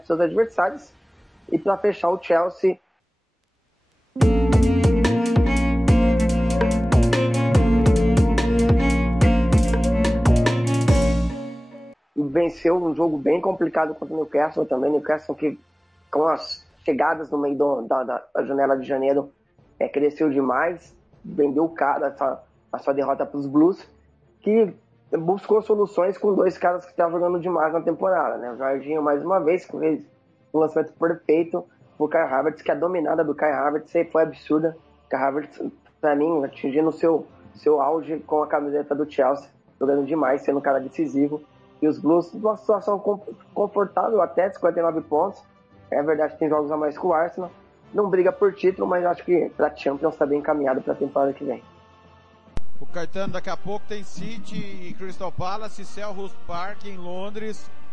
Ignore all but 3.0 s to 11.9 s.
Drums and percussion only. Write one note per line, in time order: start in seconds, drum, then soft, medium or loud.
4.21 kick loud
4.21 closed hi-hat medium
4.52 kick loud
4.52 closed hi-hat medium
4.63 closed hi-hat medium
4.84 kick loud
4.84 closed hi-hat medium
5.04 snare loud
5.04 closed hi-hat medium
5.26 closed hi-hat medium
5.36 kick loud
5.57 closed hi-hat medium
5.88 kick loud
5.88 closed hi-hat medium
6.20 closed hi-hat medium
6.29 closed hi-hat medium
6.50 closed hi-hat medium
6.61 cross-stick loud
6.71 closed hi-hat medium
6.92 kick medium
6.92 closed hi-hat medium
7.03 closed hi-hat medium
7.13 snare loud
7.34 closed hi-hat medium
7.55 kick loud
7.55 closed hi-hat medium
7.86 kick loud
7.86 closed hi-hat medium
7.96 closed hi-hat medium
8.17 kick medium
8.17 closed hi-hat medium
8.38 snare loud
8.38 closed hi-hat medium
8.59 closed hi-hat medium
8.69 kick loud
8.90 closed hi-hat medium
9.21 kick loud
9.21 closed hi-hat medium
9.52 kick loud
9.52 closed hi-hat medium
9.58 closed hi-hat medium
9.63 closed hi-hat medium
9.68 closed hi-hat medium
9.73 cross-stick medium
9.84 closed hi-hat medium
10.05 snare medium
10.05 closed hi-hat medium
10.25 kick medium
10.25 closed hi-hat medium
10.36 closed hi-hat medium
10.46 snare loud
10.67 closed hi-hat medium
10.74 closed hi-hat medium
10.81 closed hi-hat medium
10.88 kick loud
10.88 closed hi-hat medium
10.88 crash medium
10.95 closed hi-hat medium
11.02 closed hi-hat soft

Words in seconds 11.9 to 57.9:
venceu um jogo bem complicado contra o Newcastle também. Newcastle que, com as chegadas no meio do, da, da, janela de janeiro, é, cresceu demais, vendeu cara essa, a sua derrota para os Blues, que buscou soluções com dois caras que estavam jogando demais na temporada, né? O Jorginho, mais uma vez, com um lançamento perfeito pro Kai Havertz, que a dominada do Kai Havertz foi absurda. Kai Havertz, para mim, atingindo o seu, seu auge com a camiseta do Chelsea, jogando demais, sendo um cara decisivo. E os Blues, numa situação confortável até 59 pontos. É verdade que tem jogos a mais com o Arsenal. Não briga por título, mas acho que pra Champions está bem encaminhado para a temporada que vem. O Caetano daqui a pouco tem City e Crystal Palace, Selhurst Park em Londres.